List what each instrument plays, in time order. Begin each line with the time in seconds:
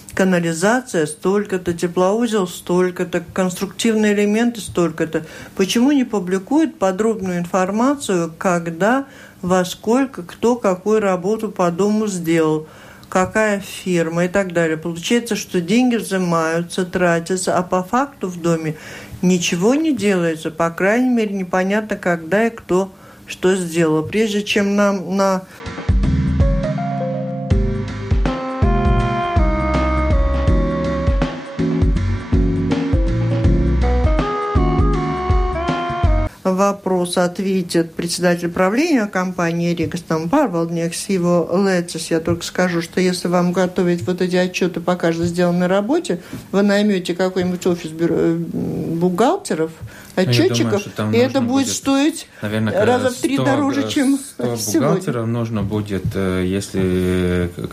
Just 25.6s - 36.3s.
Already playing: tine electric piano A#4
25.66 ride, low conga, shaker
25.88 upright bass C2, kick, ride, shaker
26.03 upright bass D#2, tine electric piano C#3 F3 G3 C4, ride, shaker
26.26 upright bass D#2, shaker
26.40 upright bass D#3, tine electric piano C#5, kick, ride, shaker
26.63 tine electric piano D#5, ride, high conga, shaker
26.78 tine electric piano F5
27.01 tine electric piano C5
27.50 upright bass G#1, tine electric piano C3 G#3 A#3 G4, kick, ride, shaker
27.75 shaker
27.88 ride, high conga, low conga, shaker
28.11 kick, snare, ride, high conga, shaker
28.25 tenor saxophone C4, snare, hi-hat pedal, ride, high conga, shaker
28.50 shaker
28.62 tine electric piano C3 G#3 A#3 G4, tenor saxophone F4, kick, ride, low conga, shaker
28.85 upright bass A#1, kick, ride, shaker
28.99 ride, shaker
29.23 muted upright bass stroke, shaker
29.36 upright bass C2, tenor saxophone D#4, kick, ride, shaker
29.60 high conga, shaker
29.74 snare, hi-hat pedal, ride, shaker
29.97 high conga, shaker
30.10 tenor saxophone C#4, kick, ride, low conga, shaker
30.33 snare, shaker
30.47 upright bass C#2, tine electric piano E3 B3 D#4 F#4, kick, ride, shaker
30.70 shaker
30.84 ride, high conga, low conga, shaker
31.07 kick, snare, ride, high conga, shaker
31.22 snare, hi-hat pedal, ride, high conga, shaker
31.45 shaker
31.58 tine electric piano E3 A#3 C#4 F#4, ride, low conga, shaker
31.82 upright bass D#2, kick, ride, shaker
31.95 upright bass F#1, ride, shaker
32.19 muted upright bass stroke, shaker
32.32 upright bass F#1, tine electric piano E3 A#3 C#4 F#4, kick, ride, shaker
32.56 high conga, shaker
32.70 tine electric piano C#4 A#4, snare, hi-hat pedal, ride, shaker
32.93 tine electric piano E4 C5, kick, high conga, shaker
33.07 upright bass A#1, ride, low conga, shaker
33.30 tine electric piano E4 C#5, snare, shaker
33.44 upright bass B1, tine electric piano D#3 A#3 C#4 F4, kick, ride, shaker
33.67 shaker
33.81 tenor saxophone B3, ride, high conga, low conga, shaker
34.04 tenor saxophone D#4, kick, snare, ride, high conga, shaker
34.17 tenor saxophone G#4, snare, hi-hat pedal, ride, high conga, shaker
34.42 shaker
34.55 tine electric piano D#3 A#3 C#4 F4, tenor saxophone F#4, kick, ride, low conga, shaker
34.78 upright bass C#2, tenor saxophone G#4, kick, ride, shaker
34.92 tenor saxophone F#4, ride, shaker
35.16 shaker
35.29 kick, ride, shaker
35.53 tenor saxophone F4, high conga, shaker
35.67 snare, hi-hat pedal, ride, shaker
35.90 high conga, shaker
36.03 upright bass F#1, tenor saxophone D#4, kick, ride, low conga, shaker